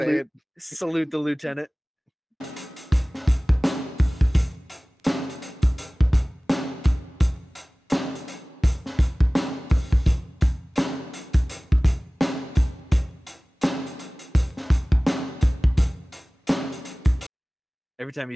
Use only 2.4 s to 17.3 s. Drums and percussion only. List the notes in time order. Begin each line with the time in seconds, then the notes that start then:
2.44 closed hi-hat
2.56 closed hi-hat
2.76 closed hi-hat
2.92 kick, closed hi-hat
3.15 snare
3.27 kick, closed hi-hat
3.49 kick
3.64 snare, closed hi-hat
3.98 kick, open hi-hat
4.21 kick
4.35 kick, closed hi-hat
4.70 closed hi-hat
5.04 snare, closed hi-hat
5.30 closed hi-hat
5.42 closed hi-hat
5.62 kick, closed hi-hat
5.78 closed hi-hat
6.01 kick
6.13 kick, closed hi-hat
6.49 snare, closed hi-hat
6.84 kick, closed hi-hat
7.20 kick, closed hi-hat
7.55 closed hi-hat
7.90 snare, closed hi-hat
8.15 closed hi-hat
8.28 closed hi-hat
8.64 kick, closed hi-hat
8.86 snare
8.99 kick, closed hi-hat
9.21 kick
9.35 snare, closed hi-hat
9.70 kick, open hi-hat
9.92 kick
10.06 kick, closed hi-hat
10.41 kick, closed hi-hat
10.76 snare, closed hi-hat
11.14 closed hi-hat
11.33 kick, closed hi-hat
11.50 closed hi-hat
11.72 kick
11.84 kick, closed hi-hat
12.21 snare, closed hi-hat
12.55 kick, closed hi-hat
12.92 kick, closed hi-hat
13.27 closed hi-hat
13.61 snare, closed hi-hat
13.87 closed hi-hat
13.99 closed hi-hat
14.19 closed hi-hat
14.35 kick, closed hi-hat
14.57 snare
14.70 kick, closed hi-hat
14.92 kick
15.07 snare, closed hi-hat
15.41 kick, closed hi-hat
15.64 kick
15.77 kick, closed hi-hat
16.12 closed hi-hat
16.47 snare, closed hi-hat
16.72 closed hi-hat
16.85 closed hi-hat
17.05 kick, closed hi-hat
17.21 closed hi-hat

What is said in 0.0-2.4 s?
salute- it. salute the lieutenant.